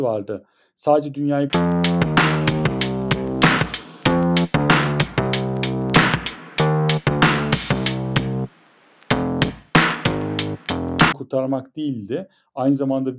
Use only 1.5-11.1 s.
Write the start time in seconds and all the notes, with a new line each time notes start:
1.53 F2, closed hi-hat
1.84 closed hi-hat
2.02 D#2, kick
2.17 snare, clap, closed hi-hat
2.47 kick, closed hi-hat
2.65 C2, kick
2.81 closed hi-hat
3.11 kick, closed hi-hat
3.42 snare, clap, closed hi-hat
3.61 kick
3.74 closed hi-hat
4.05 F2, kick, closed hi-hat
4.37 closed hi-hat
4.54 D2, kick
4.70 snare, clap, closed hi-hat
5.00 kick, closed hi-hat
5.18 C2, kick
5.33 closed hi-hat
5.63 closed hi-hat
5.94 snare, clap, closed hi-hat
6.14 kick
6.26 closed hi-hat
6.58 D#2, closed hi-hat
6.89 closed hi-hat
7.07 D2, kick
7.22 snare, clap, closed hi-hat
7.52 kick, open hi-hat
7.70 C2, kick
7.86 closed hi-hat
8.16 kick, closed hi-hat
9.10 F1, kick, closed hi-hat
9.42 kick, closed hi-hat
9.75 snare, clap, closed hi-hat
10.05 G#1, kick, closed hi-hat
10.39 closed hi-hat
10.69 F1, closed hi-hat
10.99 snare, clap, closed hi-hat